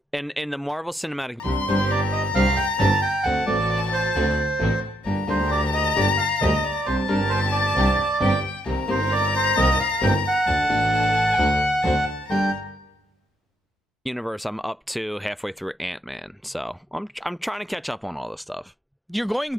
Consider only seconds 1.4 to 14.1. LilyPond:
<<
  \new Staff \with { instrumentName = "Violin" } { \time 4/4 \key g \minor \tempo 4 = 133 c'''4 bes''2. | a''2.~ a''8 r8 | bes''1 | a''2. g''4 |
bes''1 | a''4 a''4 fis''4 a''4 | bes''8 r2. r8 | }
  \new Staff \with { instrumentName = "Bandoneon" } { \time 4/4 \key g \minor r8 c''8 d''8 ees''8 f''8 g''8 a''8 g''8 | fis''8 d''8 d''8 c''2 r8 | r8 c''8 d''8 ees''8 d''8 f''8 ees''8 d''8 | c''8 bes'8 c''8 d''2 r8 |
r8 c''8 d''16. d''32 c''8 ees''8 f''8 g''8 fis''8~ | fis''2.~ fis''8 r8 | g''8 r2. r8 | }
  \new Staff \with { instrumentName = "String section" } { \time 4/4 \key g \minor <c' d' g'>8 <c' d' g'>4. <c' d' g'>8 r8 <c' d' g'>8 r8 | <c' d' fis'>8 <c' d' fis'>4. <c' d' fis'>8 r8 <c' d' fis'>8 r8 | <bes d' g'>8 <bes d' g'>4. <bes d' g'>8 r8 <bes d' g'>8 r8 | <c' d' g'>8 <c' d' g'>4. <c' d' g'>8 r8 <c' d' g'>8 r8 |
<c' ees' bes'>8 <c' ees' bes'>4. <c' ees' bes'>8 r8 <c' ees' bes'>8 r8 | <d' fis' a'>8 <d' fis' a'>4. <d' fis' a'>8 r8 <d' fis' c''>8 r8 | <d' g' bes'>8 r2. r8 | }
  \new Staff \with { instrumentName = "Nylon-string guitar" } { \time 4/4 \key g \minor <c g c' d' g'>8 <c g c' d' g'>8 r4 <c g c' d' g'>8 r8 <c g c' d' g'>8 r8 | <d a c' fis'>8 <d a c' fis'>8 r4 <d a c' fis'>8 r8 <d a c' fis'>8 r8 | <d g bes d' g'>8 <d g bes d' g'>8 r4 <d g bes d' g'>8 r8 <d g bes d' g'>8 r8 | <c g c' d' g'>8 <c g c' d' g'>8 r4 <c g c' d' g'>8 r8 <c g c' d' g'>8 r8 |
<c ees bes c' g'>8 <c ees bes c' g'>8 r4 <c ees bes c' g'>8 r8 <c ees bes c' g'>8 r8 | <d a d' fis'>8 <d a d' fis'>8 r4 <d a d' fis'>8 r8 <d a c' fis'>8 r8 | <g, d g bes d' g'>8 r2. r8 | }
  \new Staff \with { instrumentName = "Double bass" } { \clef bass \time 4/4 \key g \minor c,8 g,,4. c,8 r8 g,,8 r8 | d,8 a,,4. d,8 r8 a,,8 r8 | g,,8 d,4. g,,8 r8 d,8 r8 | c,8 g,,4. c,8 r8 g,,8 r8 |
c,8 g,,4. c,8 r8 g,,8 r8 | d,8 a,,4. d,8 r8 d,8 r8 | g,,8 r2. r8 | }
>>